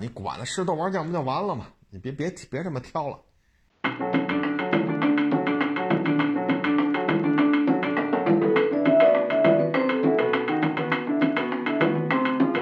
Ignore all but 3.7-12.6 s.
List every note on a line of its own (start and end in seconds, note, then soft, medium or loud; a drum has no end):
3.84 4.25 B1 medium
3.84 high bongo medium
3.84 high conga soft
3.84 high timbale medium
3.99 4.24 F#3 medium
3.99 4.24 F#4 medium
3.99 4.24 A4 medium
3.99 high bongo soft
3.99 high conga soft
4.13 high bongo medium
4.13 high conga medium
4.13 high timbale medium
4.29 4.70 F#2 medium
4.29 4.53 D3 medium
4.29 4.54 D4 medium
4.29 4.54 D5 medium
4.29 high bongo soft
4.29 high timbale medium
4.43 high bongo soft
4.43 high conga soft
4.58 4.83 F#3 medium
4.58 4.83 F#4 medium
4.58 4.83 A4 medium
4.58 high conga soft
4.58 high timbale medium
4.72 5.41 D2 medium
4.72 high bongo soft
4.72 low bongo medium
4.72 high conga medium
4.72 high timbale medium
4.72 low timbale medium
4.87 5.00 D3 medium
4.87 5.00 D4 medium
4.87 5.01 D5 medium
4.87 high bongo soft
4.87 high conga medium
5.02 5.27 D3 medium
5.02 5.27 D4 medium
5.02 5.27 D5 medium
5.02 high bongo medium
5.02 high conga soft
5.02 high timbale medium
5.17 high bongo soft
5.17 high conga soft
5.17 high timbale medium
5.31 5.44 F#3 medium
5.31 5.44 F#4 medium
5.31 5.44 A4 medium
5.31 high bongo medium
5.31 high conga medium
5.46 5.74 A1 medium
5.46 5.71 D3 medium
5.46 5.71 D4 medium
5.46 5.71 D5 medium
5.46 high bongo soft
5.46 high conga soft
5.46 high timbale medium
5.61 high bongo medium
5.61 high conga soft
5.61 high timbale medium
5.76 5.90 A1 medium
5.76 6.01 F#3 medium
5.76 6.01 F#4 medium
5.76 6.01 A4 medium
5.76 high conga soft
5.76 high timbale medium
5.90 6.59 B1 medium
5.90 high bongo soft
5.90 low bongo medium
5.90 high conga medium
5.90 high timbale medium
5.90 low timbale medium
6.05 6.30 D3 medium
6.05 6.30 D4 medium
6.05 6.30 D5 medium
6.05 high bongo soft
6.05 high conga medium
6.05 high timbale medium
6.19 high bongo medium
6.19 high conga soft
6.19 high timbale medium
6.34 6.59 F#3 medium
6.34 6.60 F#4 medium
6.34 6.60 A4 medium
6.34 high bongo soft
6.34 high conga soft
6.48 high bongo medium
6.48 high conga medium
6.48 high timbale medium
6.64 7.05 F#2 medium
6.64 6.89 D3 medium
6.64 6.89 D4 medium
6.64 6.89 D5 medium
6.64 high bongo soft
6.64 high timbale medium
6.78 high bongo medium
6.78 high conga soft
6.94 7.18 F#3 medium
6.94 7.18 F#4 medium
6.94 7.19 A4 medium
6.94 high conga soft
6.94 high timbale medium
7.08 7.77 D2 medium
7.08 high bongo soft
7.08 low bongo medium
7.08 high conga medium
7.08 high timbale medium
7.08 low timbale medium
7.23 7.36 D3 medium
7.23 7.36 D4 medium
7.23 7.36 D5 medium
7.23 high bongo soft
7.23 high conga medium
7.38 7.62 D3 medium
7.38 7.63 D4 medium
7.38 7.63 D5 medium
7.38 high bongo medium
7.38 high conga soft
7.38 high timbale medium
7.53 high bongo soft
7.53 high conga soft
7.53 high timbale medium
7.67 7.80 F#3 medium
7.67 7.80 F#4 medium
7.67 7.80 A4 medium
7.67 high bongo medium
7.67 high conga medium
7.82 8.23 A1 medium
7.82 8.07 D3 medium
7.82 8.07 D4 medium
7.82 8.07 D5 medium
7.82 high bongo soft
7.82 high conga soft
7.82 high timbale medium
7.97 high bongo medium
7.97 high conga soft
7.97 high timbale medium
8.12 8.36 F#3 medium
8.12 8.37 F#4 medium
8.12 8.37 A4 medium
8.12 high conga soft
8.12 high timbale medium
8.26 8.95 G1 medium
8.26 8.42 A4 medium
8.26 high bongo soft
8.26 low bongo medium
8.26 high conga medium
8.26 low timbale medium
8.41 8.54 B2 medium
8.41 8.54 B3 medium
8.41 8.58 A4 medium
8.41 8.54 B4 medium
8.41 high bongo soft
8.41 high conga medium
8.41 low timbale medium
8.56 8.72 B4 medium
8.56 high bongo medium
8.56 high conga soft
8.56 high timbale medium
8.71 8.95 D3 medium
8.71 8.96 D4 medium
8.71 8.96 E4 medium
8.71 8.87 D5 medium
8.71 high bongo soft
8.71 high conga soft
8.85 8.93 E5 medium
8.85 high bongo medium
8.85 high conga medium
8.85 high timbale medium
9.00 9.41 D2 medium
9.00 9.25 B2 medium
9.00 9.25 B3 medium
9.00 9.25 B4 medium
9.00 9.29 D5 medium
9.00 high bongo soft
9.00 high timbale medium
9.15 high bongo medium
9.15 high conga soft
9.29 9.42 D3 medium
9.29 9.43 D4 medium
9.29 9.43 E4 medium
9.29 9.45 E5 medium
9.29 high conga soft
9.29 high timbale medium
9.44 10.13 F#2 medium
9.44 9.69 B2 medium
9.44 9.69 B3 medium
9.44 9.69 B4 medium
9.44 9.60 D5 medium
9.44 high bongo soft
9.44 low bongo medium
9.44 high conga medium
9.44 high timbale medium
9.44 low timbale medium
9.59 9.73 B4 medium
9.59 high bongo soft
9.59 high conga medium
9.74 9.98 C3 medium
9.74 9.99 C4 medium
9.74 9.99 C5 medium
9.74 9.88 C5 medium
9.74 high bongo medium
9.74 high timbale medium
9.88 10.44 A4 medium
9.88 high bongo soft
9.88 high conga soft
9.88 high timbale medium
10.03 10.16 E3 medium
10.03 10.16 E4 medium
10.03 10.16 F#4 medium
10.03 high bongo medium
10.03 high conga medium
10.18 10.46 B1 medium
10.18 10.42 B2 medium
10.18 10.43 B3 medium
10.18 10.43 B4 medium
10.18 high bongo soft
10.18 high conga soft
10.18 high timbale medium
10.33 high bongo medium
10.33 high conga soft
10.33 high timbale medium
10.47 10.62 D#2 medium
10.47 10.72 D#3 medium
10.47 10.72 D#4 medium
10.47 10.73 F#4 medium
10.47 high conga soft
10.47 high timbale medium
10.62 11.31 E2 medium
10.62 high bongo soft
10.62 low bongo medium
10.62 high conga medium
10.62 high timbale medium
10.77 11.02 B2 medium
10.77 11.02 B3 medium
10.77 11.02 B4 medium
10.77 high bongo soft
10.77 high conga medium
10.77 high timbale medium
10.91 high bongo medium
10.91 high conga soft
10.91 high timbale medium
11.07 11.31 D3 medium
11.07 11.31 D4 medium
11.07 11.32 E4 medium
11.07 high bongo soft
11.07 high conga soft
11.21 high bongo medium
11.21 high conga medium
11.21 high timbale medium
11.36 11.77 E2 medium
11.36 11.61 B2 medium
11.36 11.61 B3 medium
11.36 11.61 B4 medium
11.36 high bongo soft
11.36 high timbale medium
11.51 high bongo medium
11.51 high conga soft
11.65 11.78 D3 medium
11.65 11.78 D4 medium
11.65 11.78 E4 medium
11.65 high conga soft
11.65 high timbale medium
11.80 12.49 D2 medium
11.80 12.05 B2 medium
11.80 12.05 B3 medium
11.80 12.06 B4 medium
11.80 high bongo soft
11.80 low bongo medium
11.80 high conga medium
11.80 high timbale medium
11.80 low timbale medium
11.95 high bongo soft
11.95 high conga medium
12.10 12.35 C3 medium
12.10 12.35 C4 medium
12.10 12.35 C5 medium
12.10 high bongo medium
12.10 high conga soft
12.10 high timbale medium
12.25 high bongo soft
12.25 high conga soft
12.25 high timbale medium
12.40 12.52 F3 medium
12.40 12.53 F4 medium
12.40 12.53 G#4 medium
12.40 high bongo medium
12.40 high conga medium
12.54 12.61 G1 medium
12.54 12.61 B2 medium
12.54 12.61 B3 medium
12.54 12.61 B4 medium
12.54 high bongo soft
12.54 high conga soft
12.54 high timbale medium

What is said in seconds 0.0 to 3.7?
你管它是豆瓣酱不就完了吗？你别别别这么挑了，